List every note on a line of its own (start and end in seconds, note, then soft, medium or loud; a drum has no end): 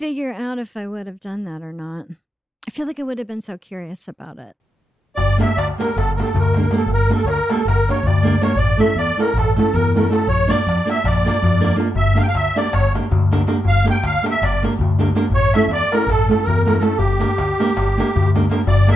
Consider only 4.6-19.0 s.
5.16 5.41 G1 medium
5.16 5.37 D5 medium
5.16 darbuka dum medium
5.30 darbuka tek soft
5.38 5.48 A#3 medium
5.38 5.49 D4 medium
5.38 5.49 G4 medium
5.38 5.49 A#4 medium
5.38 darbuka tek medium
5.42 5.58 E5 medium
5.50 darbuka tek soft
5.57 5.70 D2 medium
5.57 5.67 D5 medium
5.57 darbuka tek medium
5.78 5.88 A#3 medium
5.78 5.89 D4 soft
5.78 5.89 G4 medium
5.78 5.89 A#4 medium
5.78 5.97 A#4 medium
5.78 darbuka tek medium
5.90 darbuka tek soft
5.96 6.20 G1 loud
5.96 6.12 A4 medium
5.96 darbuka tek medium
5.96 darbuka dum medium
6.16 6.28 A#3 medium
6.16 6.28 D4 medium
6.16 6.20 A#4 medium
6.16 darbuka tek medium
6.20 6.29 G4 soft
6.20 6.38 A4 medium
6.20 6.29 A#4 medium
6.28 darbuka tek soft
6.34 6.66 D2 loud
6.34 darbuka dum medium
6.39 6.58 A#4 medium
6.45 darbuka tek soft
6.54 6.65 A#3 medium
6.54 6.65 D4 soft
6.54 6.66 G4 soft
6.54 6.66 A#4 medium
6.54 darbuka tek medium
6.61 6.75 A#4 medium
6.61 darbuka tek soft
6.71 6.81 A#3 medium
6.71 6.81 D4 medium
6.71 6.81 G4 soft
6.71 6.82 A#4 medium
6.71 darbuka tek medium
6.76 6.91 A4 medium
6.76 darbuka tek soft
6.86 7.10 G1 medium
6.86 darbuka dum medium
6.93 7.11 A#4 medium
7.00 darbuka tek soft
7.09 7.19 A#3 medium
7.09 7.20 D4 medium
7.09 7.20 G4 medium
7.09 7.20 A#4 medium
7.09 darbuka tek soft
7.15 7.25 A4 medium
7.19 darbuka tek soft
7.24 7.38 D2 medium
7.24 7.28 C#5 medium
7.24 darbuka tek medium
7.29 7.51 A#4 medium
7.49 7.59 A#3 medium
7.49 7.60 D4 medium
7.49 7.60 G4 medium
7.49 7.67 A4 medium
7.49 7.60 A#4 medium
7.49 darbuka tek medium
7.59 darbuka tek soft
7.65 7.89 G1 medium
7.65 7.89 A#4 medium
7.65 darbuka tek medium
7.65 darbuka dum medium
7.88 7.98 A#3 medium
7.88 7.98 D4 medium
7.88 7.98 G4 medium
7.88 7.99 A#4 medium
7.88 8.06 C#5 medium
7.88 darbuka tek medium
7.98 darbuka tek soft
8.03 8.35 D2 loud
8.03 8.43 D5 medium
8.03 darbuka dum medium
8.17 darbuka tek soft
8.23 8.33 A#3 medium
8.23 8.34 D4 medium
8.23 8.34 G4 medium
8.23 8.34 A#4 medium
8.27 darbuka tek soft
8.41 8.51 A#3 medium
8.41 8.51 D4 medium
8.41 8.51 G4 medium
8.41 8.51 A#4 medium
8.41 8.58 C#5 medium
8.41 darbuka tek medium
8.52 8.79 A1 medium
8.52 darbuka tek soft
8.57 8.80 D5 medium
8.57 darbuka dum medium
8.70 darbuka tek soft
8.77 8.88 A3 medium
8.77 8.89 C#4 medium
8.77 8.89 E4 medium
8.77 8.90 A4 medium
8.77 8.97 E5 medium
8.77 darbuka tek medium
8.91 darbuka tek soft
8.95 9.09 E2 medium
8.95 9.20 D5 loud
8.95 darbuka tek medium
9.17 9.27 A3 medium
9.17 9.28 C#4 soft
9.17 9.28 E4 medium
9.17 9.29 A4 medium
9.17 9.37 A#4 medium
9.17 darbuka tek medium
9.29 darbuka tek soft
9.34 9.58 A1 loud
9.34 9.57 A4 medium
9.34 darbuka tek medium
9.34 darbuka dum medium
9.56 9.67 A3 medium
9.56 9.67 C#4 medium
9.56 9.67 E4 medium
9.56 9.68 A4 medium
9.56 9.75 A4 medium
9.56 darbuka tek medium
9.68 darbuka tek soft
9.73 10.05 E2 loud
9.73 9.92 A#4 medium
9.73 darbuka dum medium
9.86 darbuka tek soft
9.94 10.04 A3 medium
9.94 10.04 C#4 medium
9.94 10.04 E4 soft
9.94 10.05 A4 medium
9.94 10.09 A#4 medium
9.94 darbuka tek medium
10.06 darbuka tek soft
10.10 10.19 A3 medium
10.10 10.20 C#4 medium
10.10 10.20 E4 medium
10.10 10.20 A4 medium
10.10 10.28 A4 medium
10.10 darbuka tek medium
10.22 darbuka tek soft
10.27 10.50 A#1 medium
10.27 10.50 C#5 loud
10.27 darbuka dum medium
10.41 darbuka tek soft
10.47 10.58 A#3 medium
10.47 10.58 D4 medium
10.47 10.58 F4 medium
10.47 10.58 A#4 medium
10.47 10.89 D5 medium
10.47 darbuka tek medium
10.60 darbuka tek soft
10.67 10.80 F2 medium
10.67 darbuka tek medium
10.78 darbuka tek soft
10.85 10.96 A#3 medium
10.85 10.96 D4 medium
10.85 10.97 F4 soft
10.85 10.97 A#4 medium
10.90 11.07 E5 medium
10.90 darbuka tek medium
10.98 darbuka tek soft
11.04 11.28 A#1 medium
11.04 11.76 D5 medium
11.04 darbuka tek medium
11.04 darbuka dum medium
11.16 darbuka tek soft
11.25 11.35 A#3 medium
11.25 11.36 D4 soft
11.25 11.36 F4 soft
11.25 11.36 A#4 medium
11.25 darbuka tek medium
11.36 darbuka tek soft
11.42 11.74 F2 medium
11.42 darbuka dum medium
11.55 darbuka tek soft
11.60 11.71 A#3 medium
11.60 11.71 D4 medium
11.60 11.71 F4 medium
11.60 11.71 A#4 medium
11.64 darbuka tek medium
11.72 darbuka tek soft
11.76 11.87 A#3 medium
11.76 11.87 D4 medium
11.76 11.88 F4 medium
11.76 11.88 A#4 medium
11.80 darbuka tek medium
11.88 darbuka tek soft
11.95 12.18 G1 medium
11.95 12.19 E5 medium
11.95 darbuka dum medium
12.08 darbuka tek soft
12.14 12.25 A#3 medium
12.14 12.26 D4 medium
12.14 12.26 G4 medium
12.14 12.26 A#4 medium
12.14 darbuka tek medium
12.18 12.22 F5 medium
12.22 12.26 G5 medium
12.27 12.35 F5 medium
12.27 darbuka tek soft
12.35 12.48 D2 medium
12.35 12.58 E5 medium
12.35 darbuka tek medium
12.55 12.65 A#3 medium
12.55 12.66 D4 medium
12.55 12.66 G4 soft
12.55 12.66 A#4 medium
12.55 12.74 D5 medium
12.55 darbuka tek medium
12.65 darbuka tek soft
12.72 12.97 G1 medium
12.72 12.93 C#5 medium
12.72 darbuka tek medium
12.72 darbuka dum medium
12.95 13.04 A#3 medium
12.95 13.05 D4 soft
12.95 13.05 G4 soft
12.95 13.05 A#4 medium
12.95 darbuka tek medium
13.03 darbuka tek soft
13.11 13.42 D2 medium
13.11 darbuka dum medium
13.22 darbuka tek soft
13.31 13.41 A#3 medium
13.31 13.41 D4 medium
13.31 13.41 G4 medium
13.31 13.41 A#4 medium
13.31 darbuka tek medium
13.39 darbuka tek soft
13.47 13.56 A#3 medium
13.47 13.57 D4 medium
13.47 13.57 G4 medium
13.47 13.57 A#4 medium
13.47 darbuka tek medium
13.57 darbuka tek soft
13.65 13.88 G1 medium
13.65 13.86 F5 loud
13.65 darbuka dum medium
13.77 darbuka tek soft
13.84 13.94 A#3 medium
13.84 13.95 D4 medium
13.84 13.95 G4 medium
13.84 13.95 A#4 medium
13.84 darbuka tek medium
13.90 14.05 G5 medium
13.96 darbuka tek soft
14.03 14.16 D2 medium
14.03 14.25 F5 medium
14.03 darbuka tek medium
14.22 14.33 A#3 medium
14.22 14.33 D4 soft
14.22 14.33 G4 medium
14.22 14.34 A#4 medium
14.22 darbuka tek medium
14.31 14.44 E5 medium
14.31 darbuka tek soft
14.41 14.65 G1 medium
14.41 14.63 D5 medium
14.41 darbuka tek medium
14.41 darbuka dum medium
14.62 14.72 A#3 medium
14.62 14.73 D4 medium
14.62 14.73 G4 soft
14.62 14.73 A#4 medium
14.62 darbuka tek medium
14.72 darbuka tek soft
14.79 15.10 D2 loud
14.79 darbuka dum medium
14.91 darbuka tek soft
14.98 15.08 A#3 medium
14.98 15.08 D4 medium
14.98 15.08 G4 medium
14.98 15.09 A#4 medium
14.98 darbuka tek medium
15.09 darbuka tek soft
15.15 15.24 A#3 medium
15.15 15.24 D4 medium
15.15 15.25 G4 medium
15.15 15.25 A#4 medium
15.15 darbuka tek medium
15.25 darbuka tek soft
15.30 15.54 A1 medium
15.30 darbuka dum medium
15.34 15.53 C#5 loud
15.43 darbuka tek soft
15.54 15.64 A3 medium
15.54 15.64 C#4 medium
15.54 15.64 E4 medium
15.54 15.64 A4 medium
15.54 15.65 E5 loud
15.54 darbuka tek medium
15.62 darbuka tek soft
15.67 15.81 E2 medium
15.67 15.71 E5 medium
15.67 darbuka tek medium
15.73 15.94 D5 loud
15.92 16.02 A3 soft
15.92 16.02 C#4 medium
15.92 16.02 E4 medium
15.92 16.02 A4 medium
15.92 16.09 A#4 medium
15.92 darbuka tek medium
16.01 darbuka tek soft
16.06 16.30 A1 medium
16.06 16.29 A4 loud
16.06 darbuka tek medium
16.06 darbuka dum medium
16.28 16.39 A3 medium
16.28 16.39 C#4 soft
16.28 16.39 E4 medium
16.28 16.40 A4 medium
16.28 16.46 A4 medium
16.28 darbuka tek medium
16.41 16.63 A#4 medium
16.41 darbuka tek soft
16.47 16.78 E2 medium
16.47 darbuka dum medium
16.57 darbuka tek soft
16.64 16.75 A3 medium
16.64 16.76 C#4 soft
16.64 16.76 E4 soft
16.64 16.76 A4 medium
16.64 16.76 A#4 medium
16.64 darbuka tek medium
16.75 16.82 A#4 soft
16.75 darbuka tek soft
16.80 16.91 A3 medium
16.80 16.91 C#4 medium
16.80 16.92 E4 medium
16.80 16.98 A4 medium
16.80 16.92 A4 medium
16.80 darbuka tek medium
16.91 darbuka tek soft
16.97 17.22 G1 medium
16.97 18.30 G4 medium
16.97 darbuka dum medium
17.19 17.30 A#3 medium
17.19 17.30 D4 medium
17.19 17.30 G4 medium
17.19 17.31 A#4 medium
17.19 darbuka tek medium
17.38 17.52 D2 medium
17.38 darbuka tek medium
17.49 darbuka tek soft
17.59 17.69 A#3 medium
17.59 17.70 D4 medium
17.59 17.69 G4 medium
17.59 17.70 A#4 medium
17.59 darbuka tek medium
17.69 darbuka tek soft
17.77 18.00 G1 medium
17.77 darbuka tek medium
17.89 darbuka tek soft
17.97 18.07 A#3 medium
17.97 18.08 D4 medium
17.97 18.08 G4 medium
17.97 18.09 A#4 medium
17.97 darbuka tek medium
18.08 darbuka tek soft
18.16 18.46 D2 medium
18.16 darbuka dum medium
18.27 darbuka tek soft
18.35 18.44 A#3 medium
18.35 18.44 D4 medium
18.35 18.44 G4 medium
18.35 18.45 A#4 medium
18.35 darbuka tek medium
18.50 18.59 A#3 medium
18.50 18.60 D4 medium
18.50 18.60 G4 medium
18.50 18.61 A#4 medium
18.50 darbuka tek medium
18.59 darbuka tek soft
18.66 18.90 G1 medium
18.66 18.90 D5 medium
18.66 darbuka dum medium
18.79 darbuka tek soft
18.87 18.96 A#3 medium
18.87 18.96 D4 soft
18.87 18.96 G4 medium
18.87 18.96 A#4 medium
18.87 darbuka tek medium
18.91 18.96 E5 loud